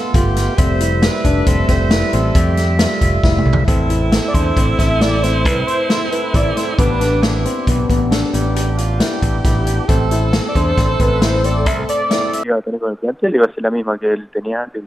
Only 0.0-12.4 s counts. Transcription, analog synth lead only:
0, 0, Header, 1, 2, 480
1, 0, Start_track
1, 0, Key_signature, 0, "minor"
1, 0, Tempo, 443131
1, 634, Time_signature, 7, 2, 24, 8
1, 13469, End_track
2, 0, Start_track
2, 0, Title_t, "Analog synth lead"
2, 0, Program_c, 0, 81
2, 4633, Note_on_c, 0, 74, 73
2, 4701, Note_on_c, 0, 72, 89
2, 4717, Note_off_c, 0, 74, 0
2, 5180, Note_off_c, 0, 72, 0
2, 5187, Note_on_c, 0, 76, 87
2, 5429, Note_on_c, 0, 74, 97
2, 5446, Note_off_c, 0, 76, 0
2, 5668, Note_on_c, 0, 72, 86
2, 5684, Note_off_c, 0, 74, 0
2, 5904, Note_on_c, 0, 71, 89
2, 5920, Note_off_c, 0, 72, 0
2, 6136, Note_off_c, 0, 71, 0
2, 6143, Note_on_c, 0, 72, 87
2, 6592, Note_off_c, 0, 72, 0
2, 6624, Note_on_c, 0, 71, 74
2, 6877, Note_on_c, 0, 74, 86
2, 6893, Note_off_c, 0, 71, 0
2, 7110, Note_off_c, 0, 74, 0
2, 7116, Note_on_c, 0, 72, 66
2, 7222, Note_off_c, 0, 72, 0
2, 7350, Note_on_c, 0, 71, 88
2, 7796, Note_off_c, 0, 71, 0
2, 11356, Note_on_c, 0, 74, 64
2, 11433, Note_on_c, 0, 72, 92
2, 11449, Note_off_c, 0, 74, 0
2, 11923, Note_on_c, 0, 71, 82
2, 11939, Note_off_c, 0, 72, 0
2, 12158, Note_on_c, 0, 72, 84
2, 12174, Note_off_c, 0, 71, 0
2, 12403, Note_on_c, 0, 74, 81
2, 12419, Note_off_c, 0, 72, 0
2, 12636, Note_off_c, 0, 74, 0
2, 12643, Note_on_c, 0, 76, 108
2, 12750, Note_off_c, 0, 76, 0
2, 12883, Note_on_c, 0, 74, 94
2, 13328, Note_off_c, 0, 74, 0
2, 13360, Note_on_c, 0, 76, 95
2, 13469, Note_off_c, 0, 76, 0
2, 13469, End_track
0, 0, End_of_file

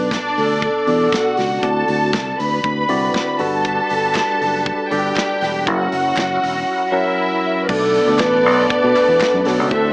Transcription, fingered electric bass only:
0, 0, Header, 1, 2, 480
1, 0, Start_track
1, 0, Key_signature, 2, "minor"
1, 0, Tempo, 505051
1, 1551, Time_signature, 4, 2, 24, 8
1, 9430, End_track
2, 0, Start_track
2, 0, Title_t, "Fingered electric bass"
2, 0, Program_c, 0, 33
2, 0, Note_on_c, 0, 35, 92
2, 149, Note_off_c, 0, 35, 0
2, 359, Note_on_c, 0, 38, 88
2, 631, Note_off_c, 0, 38, 0
2, 835, Note_on_c, 0, 40, 82
2, 1017, Note_off_c, 0, 40, 0
2, 1319, Note_on_c, 0, 37, 88
2, 1499, Note_off_c, 0, 37, 0
2, 1552, Note_on_c, 0, 38, 93
2, 1735, Note_off_c, 0, 38, 0
2, 1795, Note_on_c, 0, 38, 102
2, 2030, Note_on_c, 0, 36, 75
2, 2045, Note_off_c, 0, 38, 0
2, 2214, Note_off_c, 0, 36, 0
2, 2281, Note_on_c, 0, 38, 78
2, 2460, Note_off_c, 0, 38, 0
2, 2514, Note_on_c, 0, 38, 93
2, 2696, Note_off_c, 0, 38, 0
2, 2759, Note_on_c, 0, 36, 88
2, 2939, Note_off_c, 0, 36, 0
2, 3240, Note_on_c, 0, 31, 100
2, 3603, Note_off_c, 0, 31, 0
2, 3716, Note_on_c, 0, 31, 95
2, 3989, Note_off_c, 0, 31, 0
2, 4197, Note_on_c, 0, 30, 88
2, 4469, Note_off_c, 0, 30, 0
2, 4675, Note_on_c, 0, 31, 86
2, 4857, Note_off_c, 0, 31, 0
2, 5153, Note_on_c, 0, 28, 95
2, 5395, Note_off_c, 0, 28, 0
2, 5395, Note_on_c, 0, 30, 95
2, 5576, Note_off_c, 0, 30, 0
2, 5635, Note_on_c, 0, 30, 92
2, 5816, Note_off_c, 0, 30, 0
2, 5872, Note_on_c, 0, 30, 90
2, 6055, Note_off_c, 0, 30, 0
2, 6116, Note_on_c, 0, 28, 92
2, 6297, Note_off_c, 0, 28, 0
2, 7313, Note_on_c, 0, 35, 99
2, 7587, Note_off_c, 0, 35, 0
2, 7676, Note_on_c, 0, 38, 88
2, 7765, Note_off_c, 0, 38, 0
2, 7792, Note_on_c, 0, 33, 84
2, 8039, Note_off_c, 0, 33, 0
2, 8039, Note_on_c, 0, 35, 96
2, 8219, Note_off_c, 0, 35, 0
2, 8400, Note_on_c, 0, 47, 108
2, 8488, Note_off_c, 0, 47, 0
2, 8633, Note_on_c, 0, 40, 89
2, 8724, Note_off_c, 0, 40, 0
2, 8876, Note_on_c, 0, 42, 100
2, 8966, Note_off_c, 0, 42, 0
2, 8997, Note_on_c, 0, 35, 109
2, 9119, Note_off_c, 0, 35, 0
2, 9119, Note_on_c, 0, 37, 85
2, 9208, Note_off_c, 0, 37, 0
2, 9234, Note_on_c, 0, 38, 113
2, 9430, Note_off_c, 0, 38, 0
2, 9430, End_track
0, 0, End_of_file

